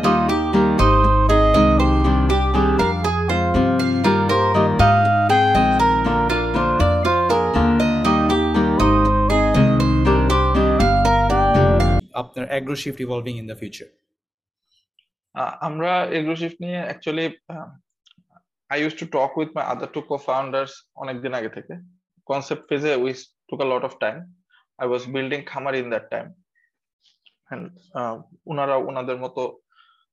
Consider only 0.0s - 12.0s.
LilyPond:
<<
  \new Staff \with { instrumentName = "Cuban tres" } { \time 4/4 \key ees \major \tempo 4 = 120 ees'8 g'4 ees'4 aes'8 ees''8 c''8~ | c''8 g'4 f''8 aes'8 c''4 f''8 | f'8 bes'4 ees'4 aes'8 ees''8 bes'8~ | bes'8 f'4 d''8 f'8 bes'4 ees''8 |
ees'8 g'4 ees'4 aes'8 ees''8 c''8~ | c''8 g'4 f''8 bes'8 d''4 f''8 | }
  \new Staff \with { instrumentName = "Muted trumpet" } { \time 4/4 \key ees \major f'8 g'8 bes'8 c''4 ees''4 g'8~ | g'8 g'8 aes'8 bes'8 aes'8 f'4 r8 | bes'8 c''8 ees''8 f''4 g''4 bes'8~ | bes'8 bes'8 c''8 d''8 c''8 aes'4 r8 |
g'8 g'8 bes'8 c''4 ees''4 r8 | bes'8 c''8 ees''8 f''4 g''4 r8 | }
  \new Staff \with { instrumentName = "Nylon-string guitar" } { \time 4/4 \key ees \major <ees g bes ees' g'>8 <bes ees' g'>8 <ees g bes ees' g'>8 <bes ees' g'>8 r8 <c' ees' aes'>8 <ees aes c' ees' aes'>4 | <c ees g d' g'>8 <g d' g'>8 <c ees g d' g'>8 <g d' g'>8 r8 <aes c' f'>8 <c f c' f'>4 | <ees g bes f' g'>8 <bes f' g'>8 <ees g bes f' g'>8 <bes f' g'>8 r8 <aes c' aes'>8 <ees aes c' aes'>4 | <d bes d' f'>8 <bes d' f'>8 <d bes d' f'>8 <bes d' f'>8 r8 <bes d' f'>8 <d bes d' f'>4 |
<ees g bes ees' g'>8 <bes ees' g'>8 <ees g bes ees' g'>8 <bes ees' g'>8 r8 <c' ees' aes'>8 <ees aes c' ees' aes'>4 | <c ees g d' g'>8 <g d' g'>8 <c ees g d' g'>8 <g d' g'>8 r8 <bes d' g'>8 <d f bes d' g'>4 | }
  \new Staff \with { instrumentName = "Upright bass" } { \clef bass \time 4/4 \key ees \major ees,4. aes,,4. c,4~ | c,4. f,4. g,4~ | g,4. aes,4. bes,,4~ | bes,,4. f,4. ees,4~ |
ees,4. aes,,4. c,4~ | c,4. g,,4. f,,4 | }
>>